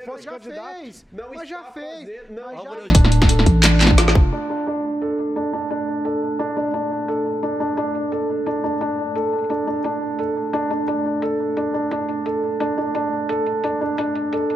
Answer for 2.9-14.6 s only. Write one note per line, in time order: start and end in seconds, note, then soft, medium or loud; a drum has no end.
2.90 2.95 D4 medium
2.90 3.29 A4 medium
2.95 3.45 D1 loud
2.95 3.28 D4 medium
2.95 kick loud
2.95 closed hi-hat medium
3.05 snare medium
3.12 closed hi-hat soft
3.22 kick loud
3.22 snare medium
3.29 3.62 A4 medium
3.29 closed hi-hat medium
3.39 snare medium
3.46 4.17 A1 loud
3.46 kick medium
3.46 closed hi-hat soft
3.64 3.80 D4 medium
3.64 clap loud
3.64 snare medium
3.64 closed hi-hat medium
3.81 clap medium
3.81 snare soft
3.81 closed hi-hat soft
3.84 snare medium
3.87 snare medium
3.91 kick medium
3.98 4.14 F4 medium
3.98 snare medium
3.98 closed hi-hat medium
4.08 snare medium
4.15 4.31 F1 loud
4.15 kick loud
4.33 4.48 D4 medium
4.33 closed hi-hat medium
4.50 4.61 D4 medium
4.67 5.00 D4 medium
4.67 closed hi-hat medium
5.02 5.35 A4 medium
5.02 closed hi-hat medium
5.19 closed hi-hat soft
5.36 5.52 D4 medium
5.36 closed hi-hat medium
5.53 5.64 D4 medium
5.71 6.04 D4 medium
5.71 closed hi-hat medium
6.05 6.38 A4 medium
6.05 closed hi-hat medium
6.39 6.55 D4 medium
6.39 closed hi-hat medium
6.57 6.68 D4 medium
6.57 closed hi-hat soft
6.74 7.07 D4 medium
6.74 closed hi-hat medium
7.08 7.41 A4 medium
7.08 closed hi-hat medium
7.43 7.59 D4 medium
7.43 closed hi-hat medium
7.60 7.71 D4 medium
7.77 8.10 D4 medium
7.77 closed hi-hat medium
7.95 closed hi-hat soft
8.12 8.45 A4 medium
8.12 closed hi-hat medium
8.46 8.62 D4 medium
8.46 closed hi-hat medium
8.64 8.75 D4 medium
8.81 9.14 D4 medium
8.81 closed hi-hat medium
9.15 9.48 A4 medium
9.15 closed hi-hat medium
9.33 closed hi-hat soft
9.39 closed hi-hat soft
9.44 closed hi-hat soft
9.50 9.66 D4 medium
9.50 closed hi-hat medium
9.67 9.78 D4 medium
9.84 10.17 D4 medium
9.84 closed hi-hat medium
10.19 10.52 A4 medium
10.19 closed hi-hat medium
10.53 10.69 D4 medium
10.53 closed hi-hat medium
10.71 10.82 D4 medium
10.71 closed hi-hat soft
10.88 11.21 D4 medium
10.88 closed hi-hat medium
11.22 11.55 A4 medium
11.22 closed hi-hat medium
11.57 11.73 D4 medium
11.57 closed hi-hat medium
11.74 11.85 D4 medium
11.91 12.24 D4 medium
11.91 closed hi-hat medium
12.09 closed hi-hat soft
12.26 12.59 A4 medium
12.26 closed hi-hat medium
12.60 12.76 D4 medium
12.60 closed hi-hat medium
12.78 12.88 D4 medium
12.95 13.28 D4 medium
12.95 closed hi-hat medium
13.29 13.62 A4 medium
13.29 closed hi-hat medium
13.46 closed hi-hat soft
13.64 13.80 D4 medium
13.64 closed hi-hat medium
13.81 13.92 D4 medium
13.98 14.31 D4 medium
13.98 closed hi-hat medium
14.15 closed hi-hat soft
14.33 14.55 A4 medium
14.33 closed hi-hat medium
14.50 closed hi-hat soft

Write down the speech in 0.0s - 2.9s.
fosse já candidato, fez. Não mas já fez. Não, mas Álvaro